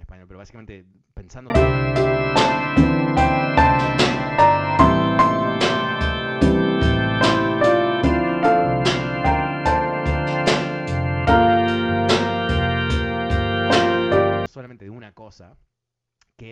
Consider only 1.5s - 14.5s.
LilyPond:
<<
  \new Staff \with { instrumentName = "Upright piano" } { \time 4/4 \key d \minor \tempo 4 = 74 <g' e''>8 <g' e''>8 <c'' a''>4 <c'' g''>8 <c'' a''>4 <d'' bes''>8 | <e'' c'''>8 <e'' c'''>2~ <e'' c'''>8 <e' c''>8 <f' d''>8~ | <f' d''>8 <a' f''>4 <bes' g''>8 <c'' a''>4. r8 | <bes' f''>2. <f' c''>8 <g' d''>8 | }
  \new Staff \with { instrumentName = "Upright piano" } { \time 4/4 \key d \minor r4. <d e c'>8 r2 | <e g c'>4. r8 <e g c'>8 r4. | <f c' e'>8 r2. r8 | <bes f' a'>1 | }
  \new Staff \with { instrumentName = "Tonewheel organ" } { \time 4/4 \key d \minor <d c' e'>1 | <c a g'>1 | <d f c'>1 | <f bes g'>1 | }
  \new Staff \with { instrumentName = "Fingered electric bass" } { \clef bass \time 4/4 \key d \minor c,2~ c,8 c,4 g,,8 | a,,2~ a,,8 a,,4. | d,8. c,8. d,4 d,4 f,,8 | g,,8. g,,8. f,,4 g,,4 g,,8 | }
  \new DrumStaff \with { instrumentName = "Drums" } \drummode { \time 4/4 <hh bd>8 hh8 <hh sn>8 <hh bd>8 <hh bd>8 <hh bd>16 sn16 <hh sn>8 hh8 | <hh bd>8 hh8 <hh sn>8 <hh bd>8 <hh bd>8 <hh bd>8 <hh sn>8 hh8 | <hh bd>8 hh8 <hh sn>8 <hh bd>8 <hh bd>8 <hh bd>16 sn16 <hh sn>8 hh8 | <hh bd>8 hh8 <hh sn>8 <hh bd>8 <hh bd>8 <hh bd>8 <hh sn>8 hh8 | }
>>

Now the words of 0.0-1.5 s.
español, pero básicamente pensando